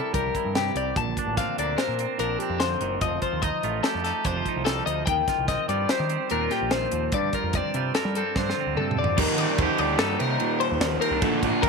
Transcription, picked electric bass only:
0.14 C2
0.45 G2
0.75 C2
0.96 A#1
1.26 A1
1.58 D2
1.88 A#2
2.19 A#1
2.50 F2
2.81 F#1
3.01 F1
3.33 D#2
3.63 A1
3.95 F2
4.25 F1
4.56 C2
4.86 D2
5.07 D#2
5.38 C2
5.69 G2
6.00 D#3
6.31 D#2
6.61 A#1
6.92 D#2
7.13 G2
7.43 F2
7.74 C3
8.05 G3
8.35 G2
8.67 D2
8.75 G2
8.95 F2
9.18 D#2
9.37 D#3
9.58 D#2
9.79 D2
9.99 G2
10.21 C3
10.71 D#2
10.80 D#2
11.11 C2
11.22 A#1
11.43 A1
11.63 D2

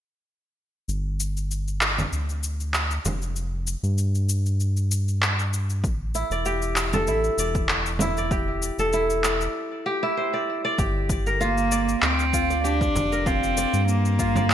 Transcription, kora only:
6.15 E4
6.32 D5
6.46 G4
6.94 A4
7.08 E4
7.39 D5
8.01 E4
8.18 D5
8.32 G4
8.79 A4
8.93 E4
9.25 D5
9.86 G4
10.03 E4
10.17 C5
10.34 D5
10.65 D5
10.79 G4
11.27 A#4
11.41 F4
11.72 D5
12.34 F4
12.50 D5
12.64 G4
13.12 A#4
13.26 F4
13.58 D5
14.19 F4
14.36 D5
14.50 G4

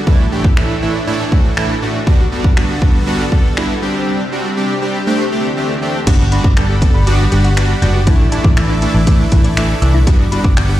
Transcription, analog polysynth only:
0.07 A2 E3 A3 D4 E4
0.32 A2 E3 A3 D4 G4
0.57 A2 E3 A3 D4 E4
0.82 A2 E3 A3 D4 E4
1.07 A2 E3 A3 D4 E4
1.32 A2 E3 A3 D4 F#4
1.57 A2 E3 A3 D4 E4
1.82 A2 E3 A3 D4 F#4
2.07 G3 B3 D4 F#4
2.32 G3 B3 D4 F#4
2.57 G3 B3 D4 F#4
2.82 G3 B3 D4 F#4
3.07 G3 B3 D4 F#4
3.32 G3 B3 D4 A4
3.57 G3 B3 D4 E4
3.82 G3 C4 D4 G4
4.32 G3 C4 D4 F#4
4.57 G3 C4 D4 G4
4.82 G3 C4 D4 G4
5.07 A3 C4 D4 G4
5.32 A3 C4 D4 G4
5.57 A3 C4 D4 G4
5.82 A3 C4 D4 G4
6.07 G3 B3 D4 F#4
6.32 G3 B3 D4 F#4
6.57 G3 B3 D4 A4
6.82 G3 B3 D4 A4
7.07 G3 B3 D4 F#4
7.32 G3 B3 D4 F#4
7.57 G3 B3 D4 F#4
7.82 G3 B3 D4 F#4
8.07 E3 A3 D4 E4
8.31 E3 A3 D4 E4
8.57 E3 A3 D4 E4
8.82 E3 A3 D4 E4
9.07 E3 A3 D4 E4
9.32 E3 A3 D4 E4
9.57 E3 A3 D4 E4
9.82 E3 A3 D4 E4
10.07 G3 B3 D4 F#4
10.32 G3 B3 D4 F#4
10.57 G3 B3 D4 F#4

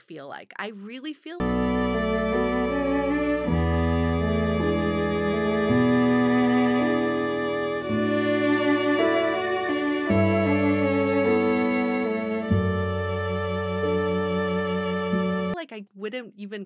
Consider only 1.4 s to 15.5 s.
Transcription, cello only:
Already playing: B3
1.93 A3
2.32 B3
2.70 C#4
3.10 D4
3.48 B3
4.22 A3
4.60 G#3
5.33 A3
5.69 B3
7.89 D4
8.99 E4
9.34 F#4
9.70 D4
10.08 E4
10.46 D4
10.85 C#4
11.25 B3
12.07 A3
12.49 F#3

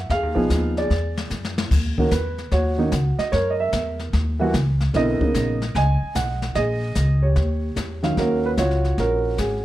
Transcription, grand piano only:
0.11 G#4 F5
0.35 F3 B3 D#4 G#4
0.78 G#4 D5
1.98 D#3 A#3 C#4 F#4 A#4
2.12 B4
2.52 F#4 C#5
2.78 D#3 A#3 C#4 D#4
3.19 D#5
3.32 A#4 C#5
3.50 D#5
3.60 E5
4.39 E3 G3 A#3 F#4
4.93 D3 B3 C4 E4 A#4 D#5
5.20 C#3 A#3 B3 D#4
5.76 D#5 G#5
6.16 F#5
6.55 G#4 D#5
7.22 G4 C#5
8.03 D#3 F#3 C#4 F5
8.18 C#4 F#4 A#4
8.46 B4
8.59 F4 F#4 C#5
8.99 C#4 F#4 A#4
9.39 G#4

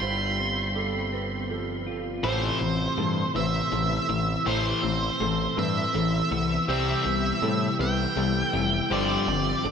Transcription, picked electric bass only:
0.01 G1
2.24 A1
2.61 A1
2.98 G2
3.35 A1
3.72 A1
4.09 A1
4.46 A1
4.83 A1
5.21 A1
5.58 G2
5.95 A1
6.32 C2
6.69 C2
7.06 C2
7.42 A2
7.79 C2
8.16 C2
8.54 F1
8.91 G1
9.28 G1
9.64 G1

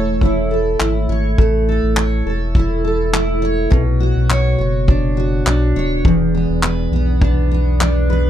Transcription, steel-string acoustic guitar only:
Already playing: E3 A3 E4 A4 C#5
0.23 E4
0.51 A4
0.80 E4
1.09 C#5
1.38 A3
1.69 A4
1.97 C#5
2.27 A4
2.56 E4
2.85 A4
3.13 E4
3.42 C#5
3.70 B2
4.00 F#4
4.31 C#5
4.58 F#4
4.88 D4
5.17 F#4
5.47 D4
5.76 C#5
6.05 E2
6.35 B3
6.64 B4
6.93 B3
7.22 D4
7.51 B3
7.81 D4
8.10 B4

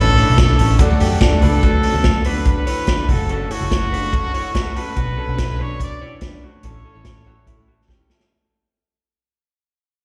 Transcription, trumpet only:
Already playing: A4
0.41 A4
1.43 A4
2.27 B4
2.48 B4
3.10 A4
3.31 A4
3.52 F#4
4.77 B4
5.62 C#5
5.83 D5
6.44 C#5

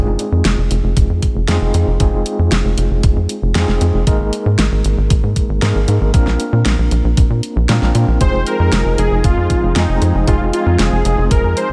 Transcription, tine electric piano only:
Already playing: G#3 C4 D#4 F4 G#4
1.48 G#3 C4 D#4 F4 G#4
2.00 G#3 C4 D#4 F4 G#4
3.55 G#3 C4 D#4 F4 G#4
4.07 G#3 A#3 D#4 G#4 A#4
5.62 G#3 A#3 D#4 G#4 A#4
6.14 A#3 C4 D4 F4 A#4
7.69 A#3 C4 D4 F4 A#4
8.21 G#3 C4 D#4 F4 G#4
9.76 G#3 C4 D#4 F4 G#4
10.27 G#3 C4 D#4 F4 G#4

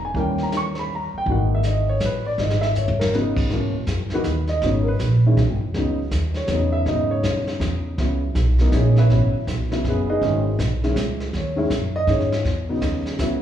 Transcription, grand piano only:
0.05 G#5
0.16 E3 G3 A#3 C#4
0.20 G5
0.43 A#5
0.57 C#6
0.79 B5
0.95 A#5
1.18 G5
1.29 E3 A#3 D#4 F#4 F#5
1.55 E5
1.67 D#5
1.89 C#5
2.05 B4
2.26 D5
2.40 D#5
2.61 E5
2.78 C#5
2.99 A#4
3.14 C#3 F#3 B3 D#4 B4
3.51 B2 E3 A#3 C#4
4.13 E3 A#3 D#4 F#4 B4
4.49 D#5
4.64 C#3 F#3 B3 D#4 C#5
4.83 A#4
4.88 B4
5.26 D#3 G#3 C#4 E4
5.76 C#3 F#3 B3 D#4
6.37 C#5
6.51 C#3 F#3 B3 D#4
6.72 E5
6.88 C#3 F#3 B3 D#4 D#5
7.11 C#5
7.99 C#3 F#3 B3 E4
8.60 E3 A#3 B3 D#4
8.74 C#4 E4 G#4 C#5
8.98 E4 B4 C#5 E5
9.11 C#3 F#3 B3 E4
9.71 C#3 F#3 B3 E4
9.89 B3 E4 G#4 B4
10.10 D#4 G#4 B4 D#5
10.22 D#3 G#3 C#4 E4
10.84 D#3 G#3 C#4 E4
11.37 C#5
11.56 D#3 G#3 C#4 E4
11.96 D#5
12.08 D#3 G#3 C#4 E4 C#5
12.69 C#3 F#3 B3 D#4
13.20 C#3 F#3 B3 E4

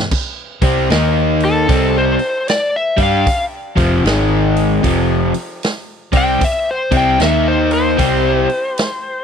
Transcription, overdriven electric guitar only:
0.12 muted overdriven electric guitar stroke
0.62 C3 G3 C4
0.90 D#3 A#3 D#4
1.68 C3 G3 C4
2.97 G3 D4 G4
3.26 muted overdriven electric guitar stroke
3.76 F2 C3 F3
4.04 G#2 D#3 G#3
4.83 F2 C3 F3
6.12 C3 G3 C4
6.41 muted overdriven electric guitar stroke
6.91 C3 G3 C4
7.19 D#3 A#3 D#4
7.97 C3 G3 C4

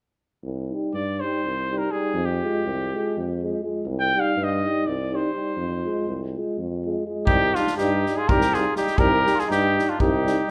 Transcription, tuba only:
0.43 C2
0.94 G2
1.45 C2
2.14 F2
2.64 C2
3.17 F2
3.85 C2
4.37 G2
4.87 C2
5.57 F2
6.07 C2
6.58 F2
7.27 C2
7.79 G2
8.29 C2
8.99 C2
9.50 G2
10.00 C2

